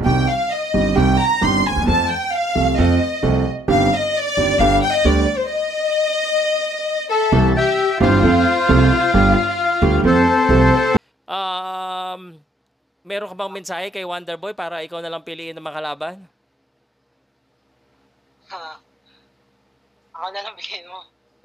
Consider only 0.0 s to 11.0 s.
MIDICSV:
0, 0, Header, 1, 5, 480
1, 0, Start_track
1, 0, Key_signature, -3, "minor"
1, 0, Tempo, 453858
1, 55, Time_signature, 4, 2, 24, 8
1, 7746, Key_signature, 0, "major"
1, 11602, End_track
2, 0, Start_track
2, 0, Title_t, "Bandoneon"
2, 0, Program_c, 0, 23
2, 7514, Note_on_c, 0, 81, 75
2, 7522, Note_on_c, 0, 76, 65
2, 7961, Note_off_c, 0, 76, 0
2, 8000, Note_on_c, 0, 79, 106
2, 8005, Note_off_c, 0, 81, 0
2, 8008, Note_on_c, 0, 76, 85
2, 8441, Note_off_c, 0, 79, 0
2, 8445, Note_off_c, 0, 76, 0
2, 8480, Note_on_c, 0, 77, 102
2, 8488, Note_on_c, 0, 72, 70
2, 9632, Note_off_c, 0, 72, 0
2, 10585, Note_off_c, 0, 77, 0
2, 10644, Note_on_c, 0, 72, 111
2, 10651, Note_on_c, 0, 69, 91
2, 11602, Note_off_c, 0, 69, 0
2, 11602, Note_off_c, 0, 72, 0
2, 11602, End_track
3, 0, Start_track
3, 0, Title_t, "Violin section"
3, 0, Program_c, 1, 48
3, 56, Note_on_c, 1, 79, 78
3, 280, Note_off_c, 1, 79, 0
3, 302, Note_on_c, 1, 77, 79
3, 538, Note_on_c, 1, 75, 75
3, 540, Note_off_c, 1, 77, 0
3, 1020, Note_off_c, 1, 75, 0
3, 1030, Note_on_c, 1, 79, 84
3, 1266, Note_off_c, 1, 79, 0
3, 1269, Note_on_c, 1, 82, 93
3, 1505, Note_off_c, 1, 82, 0
3, 1513, Note_on_c, 1, 84, 85
3, 1747, Note_off_c, 1, 84, 0
3, 1754, Note_on_c, 1, 80, 82
3, 1988, Note_off_c, 1, 80, 0
3, 1996, Note_on_c, 1, 81, 82
3, 2213, Note_off_c, 1, 81, 0
3, 2228, Note_on_c, 1, 79, 77
3, 2465, Note_off_c, 1, 79, 0
3, 2466, Note_on_c, 1, 77, 88
3, 2944, Note_off_c, 1, 77, 0
3, 2955, Note_on_c, 1, 75, 73
3, 3667, Note_off_c, 1, 75, 0
3, 3927, Note_on_c, 1, 77, 86
3, 4138, Note_off_c, 1, 77, 0
3, 4167, Note_on_c, 1, 75, 84
3, 4394, Note_off_c, 1, 75, 0
3, 4399, Note_on_c, 1, 74, 100
3, 4868, Note_on_c, 1, 77, 94
3, 4869, Note_off_c, 1, 74, 0
3, 5104, Note_off_c, 1, 77, 0
3, 5109, Note_on_c, 1, 79, 86
3, 5216, Note_off_c, 1, 79, 0
3, 5229, Note_on_c, 1, 75, 88
3, 5344, Note_off_c, 1, 75, 0
3, 5348, Note_on_c, 1, 74, 80
3, 5703, Note_on_c, 1, 72, 75
3, 5704, Note_off_c, 1, 74, 0
3, 5821, Note_off_c, 1, 72, 0
3, 5821, Note_on_c, 1, 75, 83
3, 7463, Note_off_c, 1, 75, 0
3, 7503, Note_on_c, 1, 69, 78
3, 7951, Note_off_c, 1, 69, 0
3, 7993, Note_on_c, 1, 67, 89
3, 8437, Note_off_c, 1, 67, 0
3, 8481, Note_on_c, 1, 65, 95
3, 10585, Note_off_c, 1, 65, 0
3, 10633, Note_on_c, 1, 60, 94
3, 11602, Note_off_c, 1, 60, 0
3, 11602, End_track
4, 0, Start_track
4, 0, Title_t, "Grand piano"
4, 0, Program_c, 2, 0
4, 8, Note_on_c, 2, 35, 66
4, 55, Note_on_c, 2, 51, 55
4, 57, Note_on_c, 2, 55, 52
4, 59, Note_on_c, 2, 48, 68
4, 59, Note_on_c, 2, 60, 52
4, 61, Note_on_c, 2, 36, 66
4, 62, Note_off_c, 2, 35, 0
4, 62, Note_on_c, 2, 67, 64
4, 258, Note_off_c, 2, 51, 0
4, 259, Note_off_c, 2, 55, 0
4, 260, Note_off_c, 2, 48, 0
4, 260, Note_off_c, 2, 60, 0
4, 261, Note_off_c, 2, 36, 0
4, 262, Note_off_c, 2, 67, 0
4, 780, Note_on_c, 2, 51, 43
4, 781, Note_on_c, 2, 55, 39
4, 783, Note_on_c, 2, 31, 47
4, 783, Note_on_c, 2, 43, 44
4, 783, Note_on_c, 2, 60, 40
4, 785, Note_on_c, 2, 67, 41
4, 982, Note_off_c, 2, 51, 0
4, 982, Note_off_c, 2, 55, 0
4, 983, Note_off_c, 2, 31, 0
4, 983, Note_off_c, 2, 43, 0
4, 983, Note_off_c, 2, 60, 0
4, 984, Note_off_c, 2, 67, 0
4, 1009, Note_on_c, 2, 55, 63
4, 1011, Note_on_c, 2, 51, 65
4, 1013, Note_on_c, 2, 67, 68
4, 1014, Note_on_c, 2, 48, 70
4, 1016, Note_on_c, 2, 60, 65
4, 1017, Note_on_c, 2, 36, 84
4, 1216, Note_off_c, 2, 55, 0
4, 1218, Note_off_c, 2, 51, 0
4, 1218, Note_off_c, 2, 67, 0
4, 1219, Note_off_c, 2, 48, 0
4, 1220, Note_off_c, 2, 36, 0
4, 1220, Note_off_c, 2, 60, 0
4, 1490, Note_on_c, 2, 51, 62
4, 1494, Note_on_c, 2, 31, 65
4, 1497, Note_on_c, 2, 55, 54
4, 1498, Note_on_c, 2, 43, 70
4, 1499, Note_on_c, 2, 60, 55
4, 1501, Note_on_c, 2, 67, 67
4, 1698, Note_off_c, 2, 51, 0
4, 1699, Note_off_c, 2, 31, 0
4, 1701, Note_off_c, 2, 43, 0
4, 1701, Note_off_c, 2, 55, 0
4, 1702, Note_off_c, 2, 60, 0
4, 1703, Note_off_c, 2, 67, 0
4, 1793, Note_on_c, 2, 38, 47
4, 1857, Note_off_c, 2, 38, 0
4, 1859, Note_on_c, 2, 39, 54
4, 1920, Note_off_c, 2, 39, 0
4, 1920, Note_on_c, 2, 40, 74
4, 1979, Note_on_c, 2, 53, 77
4, 1980, Note_on_c, 2, 57, 60
4, 1981, Note_off_c, 2, 40, 0
4, 1986, Note_on_c, 2, 60, 52
4, 1987, Note_on_c, 2, 41, 76
4, 1988, Note_on_c, 2, 69, 63
4, 2183, Note_off_c, 2, 57, 0
4, 2186, Note_off_c, 2, 41, 0
4, 2186, Note_off_c, 2, 53, 0
4, 2186, Note_off_c, 2, 60, 0
4, 2187, Note_off_c, 2, 69, 0
4, 2697, Note_on_c, 2, 57, 40
4, 2699, Note_on_c, 2, 53, 46
4, 2700, Note_on_c, 2, 36, 45
4, 2700, Note_on_c, 2, 48, 49
4, 2702, Note_on_c, 2, 69, 49
4, 2703, Note_on_c, 2, 60, 37
4, 2901, Note_off_c, 2, 57, 0
4, 2902, Note_off_c, 2, 53, 0
4, 2903, Note_off_c, 2, 36, 0
4, 2903, Note_off_c, 2, 48, 0
4, 2903, Note_off_c, 2, 69, 0
4, 2904, Note_off_c, 2, 60, 0
4, 2940, Note_on_c, 2, 41, 83
4, 2941, Note_on_c, 2, 53, 83
4, 2942, Note_on_c, 2, 57, 62
4, 2944, Note_on_c, 2, 60, 56
4, 2945, Note_on_c, 2, 69, 76
4, 3143, Note_off_c, 2, 41, 0
4, 3143, Note_off_c, 2, 53, 0
4, 3143, Note_off_c, 2, 57, 0
4, 3144, Note_off_c, 2, 60, 0
4, 3145, Note_off_c, 2, 69, 0
4, 3412, Note_on_c, 2, 53, 60
4, 3413, Note_on_c, 2, 48, 69
4, 3413, Note_on_c, 2, 57, 57
4, 3414, Note_on_c, 2, 36, 77
4, 3417, Note_on_c, 2, 60, 52
4, 3417, Note_on_c, 2, 69, 62
4, 3618, Note_off_c, 2, 48, 0
4, 3618, Note_off_c, 2, 53, 0
4, 3618, Note_off_c, 2, 57, 0
4, 3619, Note_off_c, 2, 36, 0
4, 3620, Note_off_c, 2, 60, 0
4, 3620, Note_off_c, 2, 69, 0
4, 3892, Note_on_c, 2, 31, 84
4, 3892, Note_on_c, 2, 51, 61
4, 3892, Note_on_c, 2, 67, 73
4, 3893, Note_on_c, 2, 55, 54
4, 3894, Note_on_c, 2, 43, 81
4, 3897, Note_on_c, 2, 60, 58
4, 4098, Note_off_c, 2, 31, 0
4, 4098, Note_off_c, 2, 51, 0
4, 4098, Note_off_c, 2, 67, 0
4, 4099, Note_off_c, 2, 43, 0
4, 4099, Note_off_c, 2, 55, 0
4, 4101, Note_off_c, 2, 60, 0
4, 4622, Note_on_c, 2, 51, 43
4, 4626, Note_on_c, 2, 55, 35
4, 4628, Note_on_c, 2, 31, 48
4, 4630, Note_on_c, 2, 60, 39
4, 4632, Note_on_c, 2, 43, 48
4, 4632, Note_on_c, 2, 67, 48
4, 4823, Note_off_c, 2, 51, 0
4, 4825, Note_off_c, 2, 55, 0
4, 4826, Note_off_c, 2, 31, 0
4, 4826, Note_off_c, 2, 60, 0
4, 4827, Note_off_c, 2, 43, 0
4, 4827, Note_off_c, 2, 67, 0
4, 4866, Note_on_c, 2, 50, 72
4, 4869, Note_on_c, 2, 31, 78
4, 4869, Note_on_c, 2, 43, 80
4, 4870, Note_on_c, 2, 55, 62
4, 4872, Note_on_c, 2, 59, 56
4, 4873, Note_on_c, 2, 67, 71
4, 5065, Note_off_c, 2, 50, 0
4, 5066, Note_off_c, 2, 31, 0
4, 5066, Note_off_c, 2, 43, 0
4, 5066, Note_off_c, 2, 55, 0
4, 5067, Note_off_c, 2, 59, 0
4, 5068, Note_off_c, 2, 67, 0
4, 5340, Note_on_c, 2, 50, 75
4, 5340, Note_on_c, 2, 55, 55
4, 5341, Note_on_c, 2, 38, 72
4, 5341, Note_on_c, 2, 59, 59
4, 5345, Note_on_c, 2, 67, 69
4, 5542, Note_off_c, 2, 38, 0
4, 5542, Note_off_c, 2, 50, 0
4, 5542, Note_off_c, 2, 55, 0
4, 5542, Note_off_c, 2, 59, 0
4, 5544, Note_off_c, 2, 67, 0
4, 7744, Note_on_c, 2, 52, 72
4, 7745, Note_on_c, 2, 36, 78
4, 7747, Note_on_c, 2, 67, 73
4, 7748, Note_on_c, 2, 48, 77
4, 7748, Note_on_c, 2, 55, 63
4, 7748, Note_on_c, 2, 60, 62
4, 7947, Note_off_c, 2, 36, 0
4, 7947, Note_off_c, 2, 52, 0
4, 7948, Note_off_c, 2, 48, 0
4, 7948, Note_off_c, 2, 67, 0
4, 7949, Note_off_c, 2, 55, 0
4, 7949, Note_off_c, 2, 60, 0
4, 8467, Note_on_c, 2, 52, 72
4, 8469, Note_on_c, 2, 31, 80
4, 8470, Note_on_c, 2, 55, 64
4, 8472, Note_on_c, 2, 67, 78
4, 8474, Note_on_c, 2, 43, 81
4, 8475, Note_on_c, 2, 60, 59
4, 8669, Note_off_c, 2, 52, 0
4, 8670, Note_off_c, 2, 31, 0
4, 8670, Note_off_c, 2, 55, 0
4, 8671, Note_off_c, 2, 67, 0
4, 8672, Note_off_c, 2, 43, 0
4, 8672, Note_off_c, 2, 60, 0
4, 8704, Note_on_c, 2, 53, 80
4, 8706, Note_on_c, 2, 60, 64
4, 8709, Note_on_c, 2, 57, 66
4, 8710, Note_on_c, 2, 41, 85
4, 8713, Note_on_c, 2, 69, 80
4, 8908, Note_off_c, 2, 60, 0
4, 8909, Note_off_c, 2, 53, 0
4, 8910, Note_off_c, 2, 41, 0
4, 8910, Note_off_c, 2, 57, 0
4, 8912, Note_off_c, 2, 69, 0
4, 9187, Note_on_c, 2, 48, 85
4, 9187, Note_on_c, 2, 53, 68
4, 9189, Note_on_c, 2, 36, 88
4, 9189, Note_on_c, 2, 57, 55
4, 9189, Note_on_c, 2, 60, 64
4, 9193, Note_on_c, 2, 69, 75
4, 9388, Note_off_c, 2, 36, 0
4, 9388, Note_off_c, 2, 48, 0
4, 9388, Note_off_c, 2, 53, 0
4, 9388, Note_off_c, 2, 57, 0
4, 9389, Note_off_c, 2, 60, 0
4, 9390, Note_off_c, 2, 69, 0
4, 9661, Note_on_c, 2, 50, 70
4, 9664, Note_on_c, 2, 31, 79
4, 9664, Note_on_c, 2, 55, 63
4, 9665, Note_on_c, 2, 43, 79
4, 9665, Note_on_c, 2, 59, 63
4, 9669, Note_on_c, 2, 67, 77
4, 9863, Note_off_c, 2, 50, 0
4, 9865, Note_off_c, 2, 31, 0
4, 9865, Note_off_c, 2, 55, 0
4, 9866, Note_off_c, 2, 43, 0
4, 9866, Note_off_c, 2, 59, 0
4, 9868, Note_off_c, 2, 67, 0
4, 10382, Note_on_c, 2, 50, 84
4, 10384, Note_on_c, 2, 38, 86
4, 10388, Note_on_c, 2, 55, 70
4, 10390, Note_on_c, 2, 59, 58
4, 10392, Note_on_c, 2, 67, 76
4, 10584, Note_off_c, 2, 38, 0
4, 10585, Note_off_c, 2, 50, 0
4, 10586, Note_off_c, 2, 55, 0
4, 10587, Note_off_c, 2, 59, 0
4, 10588, Note_off_c, 2, 67, 0
4, 10627, Note_on_c, 2, 53, 90
4, 10629, Note_on_c, 2, 41, 92
4, 10629, Note_on_c, 2, 60, 68
4, 10630, Note_on_c, 2, 57, 67
4, 10631, Note_on_c, 2, 69, 82
4, 10826, Note_off_c, 2, 41, 0
4, 10826, Note_off_c, 2, 57, 0
4, 10826, Note_off_c, 2, 60, 0
4, 10827, Note_off_c, 2, 53, 0
4, 10827, Note_off_c, 2, 69, 0
4, 11103, Note_on_c, 2, 53, 64
4, 11104, Note_on_c, 2, 48, 80
4, 11105, Note_on_c, 2, 57, 66
4, 11106, Note_on_c, 2, 36, 84
4, 11108, Note_on_c, 2, 60, 62
4, 11109, Note_on_c, 2, 69, 72
4, 11301, Note_off_c, 2, 53, 0
4, 11302, Note_off_c, 2, 48, 0
4, 11302, Note_off_c, 2, 57, 0
4, 11303, Note_off_c, 2, 36, 0
4, 11304, Note_off_c, 2, 60, 0
4, 11304, Note_off_c, 2, 69, 0
4, 11602, End_track
5, 0, Start_track
5, 0, Title_t, "Upright bass"
5, 0, Program_c, 3, 32
5, 58, Note_on_c, 3, 36, 82
5, 260, Note_off_c, 3, 36, 0
5, 784, Note_on_c, 3, 31, 63
5, 984, Note_off_c, 3, 31, 0
5, 1024, Note_on_c, 3, 36, 82
5, 1224, Note_off_c, 3, 36, 0
5, 1506, Note_on_c, 3, 31, 88
5, 1706, Note_off_c, 3, 31, 0
5, 1808, Note_on_c, 3, 38, 46
5, 1863, Note_off_c, 3, 38, 0
5, 1869, Note_on_c, 3, 39, 52
5, 1925, Note_off_c, 3, 39, 0
5, 1932, Note_on_c, 3, 40, 65
5, 1981, Note_off_c, 3, 40, 0
5, 1988, Note_on_c, 3, 41, 92
5, 2187, Note_off_c, 3, 41, 0
5, 2705, Note_on_c, 3, 36, 59
5, 2905, Note_off_c, 3, 36, 0
5, 2948, Note_on_c, 3, 41, 86
5, 3146, Note_off_c, 3, 41, 0
5, 3420, Note_on_c, 3, 36, 86
5, 3622, Note_off_c, 3, 36, 0
5, 3892, Note_on_c, 3, 31, 88
5, 4098, Note_off_c, 3, 31, 0
5, 4623, Note_on_c, 3, 31, 59
5, 4823, Note_off_c, 3, 31, 0
5, 4854, Note_on_c, 3, 31, 77
5, 5058, Note_off_c, 3, 31, 0
5, 5335, Note_on_c, 3, 38, 87
5, 5539, Note_off_c, 3, 38, 0
5, 7742, Note_on_c, 3, 36, 94
5, 7946, Note_off_c, 3, 36, 0
5, 8465, Note_on_c, 3, 31, 94
5, 8668, Note_off_c, 3, 31, 0
5, 8706, Note_on_c, 3, 41, 91
5, 8908, Note_off_c, 3, 41, 0
5, 9191, Note_on_c, 3, 36, 94
5, 9390, Note_off_c, 3, 36, 0
5, 9665, Note_on_c, 3, 31, 93
5, 9866, Note_off_c, 3, 31, 0
5, 10383, Note_on_c, 3, 38, 105
5, 10583, Note_off_c, 3, 38, 0
5, 10616, Note_on_c, 3, 41, 90
5, 10819, Note_off_c, 3, 41, 0
5, 11092, Note_on_c, 3, 36, 97
5, 11296, Note_off_c, 3, 36, 0
5, 11602, End_track
0, 0, End_of_file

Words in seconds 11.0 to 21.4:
Um, meron ka bang mensahe kay Wonderboy para ikaw na lang piliin na makalaban? Ha. ako na lang piliin mo.